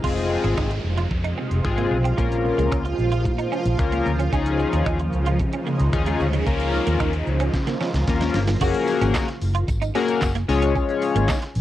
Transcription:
0.04 F1 C3 F3 G#3 C4 F4 G#4, kick, crash, downlifter
0.17 closed hi-hat
0.30 muted clean electric guitar stroke
0.44 G#1 C4, closed hi-hat
0.57 D#4, finger snap, kick
0.71 muted clean electric guitar stroke, closed hi-hat
0.84 F1
0.98 F4, closed hi-hat
1.11 F2, muted clean electric guitar stroke, kick
1.24 D#4, closed hi-hat
1.38 C4
1.51 F1, closed hi-hat
1.64 G#1 G#3 C4 F4 G#4, finger snap, kick
1.78 A#3, closed hi-hat
1.91 B1, muted clean electric guitar stroke
2.04 C4, closed hi-hat
2.18 A#1 C#3 A#3 C#4 F4 A#4, kick, shaker
2.32 closed hi-hat, shaker
2.45 muted clean electric guitar stroke, shaker
2.58 C#2 G#3, closed hi-hat, shaker
2.72 C#2 C#4, finger snap, kick, shaker
2.85 muted clean electric guitar stroke, closed hi-hat, shaker
2.99 A#1, shaker
3.12 F4, closed hi-hat, shaker
3.25 A#2, muted clean electric guitar stroke, kick, shaker
3.38 D#4, closed hi-hat, shaker
3.52 C#4, shaker
3.66 A#1, closed hi-hat, shaker
3.79 C#2 A#3 C#4 F4 A#4, finger snap, kick, shaker
3.92 A#3, closed hi-hat, shaker
4.06 D2, muted clean electric guitar stroke, shaker
4.19 C#4, closed hi-hat, shaker
4.32 C#2 G#3 C#4 D#4 F4 G#4, kick, noise sweep, shaker
4.46 closed hi-hat, shaker
4.59 muted clean electric guitar stroke, shaker
4.73 D#2 C#4, closed hi-hat, shaker
4.86 D#4, finger snap, kick, shaker
4.99 muted clean electric guitar stroke, closed hi-hat, shaker
5.13 C#2, shaker
5.26 F4, closed hi-hat, shaker
5.40 C#3, muted clean electric guitar stroke, kick, shaker
5.53 C#4, closed hi-hat, shaker
5.67 A#3, shaker
5.80 C#2, closed hi-hat, shaker
5.93 D#2 C#4 D#4 F4 G#4, finger snap, kick, shaker
6.06 G#3, closed hi-hat, shaker
6.20 D2, muted clean electric guitar stroke, shaker
6.33 G#3, closed hi-hat, shaker
6.46 C#2 F3 A#3 C#4 F4 A#4, kick, shaker
6.60 closed hi-hat, shaker
6.73 muted clean electric guitar stroke, shaker
6.87 D#2 A#3, closed hi-hat, shaker
7.00 D#2 D#4, finger snap, kick, shaker
7.13 muted clean electric guitar stroke, closed hi-hat, shaker
7.27 C#2, shaker
7.40 C#4, finger snap, closed hi-hat, shaker
7.54 C#3, muted clean electric guitar stroke, kick, snare, shaker
7.67 A#3, snare, closed hi-hat, shaker
7.81 C#4, snare, shaker
7.94 C#2, snare, closed hi-hat, shaker
8.08 D#2 A#3 C#4 F4 A#4, kick, snare, shaker
8.21 G#3, snare, closed hi-hat, shaker
8.34 G1, muted clean electric guitar stroke, snare, shaker
8.48 A#3, snare, closed hi-hat, shaker
8.61 F#1 A#3 C#4 F#4 G#4 A#4, kick, crash, tambourine, shaker
8.74 closed hi-hat, shaker
8.88 muted clean electric guitar stroke, open hi-hat, tambourine, shaker
9.01 G#1 C#4, closed hi-hat, tambourine, shaker
9.14 D#4, kick, snare, clap, tambourine, shaker
9.28 muted clean electric guitar stroke, closed hi-hat, shaker
9.41 F#1, open hi-hat, tambourine, shaker
9.55 F4, closed hi-hat, shaker
9.68 G#1, muted clean electric guitar stroke, kick, tambourine, shaker
9.82 D#4, closed hi-hat, tambourine, shaker
9.95 A#3 C#4 F#4 G#4 A#4, open hi-hat, shaker
10.08 closed hi-hat, tambourine, shaker
10.21 F#1, kick, snare, clap, tambourine, shaker
10.35 A#3, closed hi-hat, shaker
10.48 C#2 G#3 C#4 F4 G#4 C#5, muted clean electric guitar stroke, open hi-hat, tambourine, shaker
10.62 C#4, closed hi-hat, tambourine, shaker
10.75 C#4, kick, tambourine, shaker
10.89 closed hi-hat, shaker
11.02 muted clean electric guitar stroke, open hi-hat, tambourine, shaker
11.15 G#1 A#3, closed hi-hat, tambourine, shaker
11.28 D#4, kick, snare, clap, tambourine, shaker
11.42 muted clean electric guitar stroke, closed hi-hat, shaker
11.55 A#1, open hi-hat, tambourine, shaker

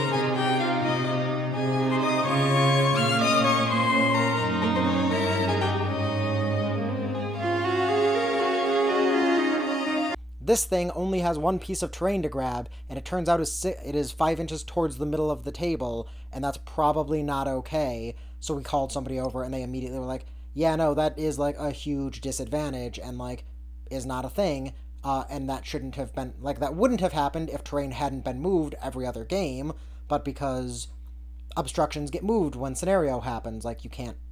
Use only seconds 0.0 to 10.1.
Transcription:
Already playing: D#4 A#4 A#5
0.12 C3 D#4 G#4 G#5
0.36 D#4 G4 G5
0.60 F4 F5
0.84 C3 D#4 D#5
1.10 D#4
1.55 C3 G#4 G#5
1.80 D#4
1.91 C5 C6
2.02 D#5 D#6
2.26 C#3 F4 C#5 C#6
2.50 F4
2.96 A#2 F5 F6
3.21 C#4 D#5 D#6
3.44 C#5 C#6
3.68 A#2 C5 C6
3.91 C#4
4.15 A#4 A#5
4.39 F#2 D#4
4.62 A#3 A#4
4.74 C4 C5
4.86 C#4 C#5
5.11 G2 E4 A#4 A#5
5.48 D#4 G#4 G#5
5.61 G4 G5
5.87 G#2 C#4 D#4 D#5
6.65 G#3
6.78 A#3
6.89 C4
7.15 G#4
7.40 C#4 F4 F5 C#6
7.64 F#4
7.89 G#4
8.14 A#4
8.39 F#4
8.64 G#4
8.88 F#4 D#5 A#5
9.13 F4
9.38 D#4
9.61 C#4 D#5 A#5
9.86 D#4
9.98 F5
10.10 F4

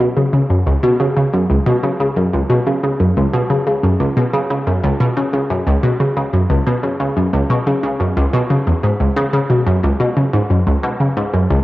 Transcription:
0.17 C#3
0.33 C#3
0.50 F#2
0.67 C#2
0.83 B2
1.00 C#3
1.17 C#3
1.33 F#2
1.50 C#2
1.67 B2
1.83 C#3
2.00 C#3
2.17 F#2
2.33 C#2
2.50 B2
2.67 C#3
2.83 C#3
3.00 F#2
3.17 C#2
3.33 B2
3.50 C#3
3.67 C#3
3.83 F#2
4.00 C#2
4.17 B2
4.33 C#3
4.50 C#3
4.67 F#2
4.83 C#2
5.00 B2
5.17 C#3
5.33 C#3
5.50 F#2
5.67 C#2
5.83 B2
6.00 C#3
6.17 C#3
6.33 F#2
6.50 C#2
6.67 B2
6.83 C#3
7.00 C#3
7.17 F#2
7.33 C#2
7.50 B2
7.67 C#3
7.83 C#3
8.00 F#2
8.17 C#2
8.33 B2
8.50 C#3
8.67 E2
8.83 G#2
9.00 C#2
9.16 C#3
9.33 C#3
9.50 B2
9.67 F#2
9.83 C#2
10.00 B2
10.17 C#3
10.33 G#2
10.50 F#2
10.67 C#2
10.84 B2
11.00 C#3
11.17 G#2
11.34 F#2
11.50 C#2

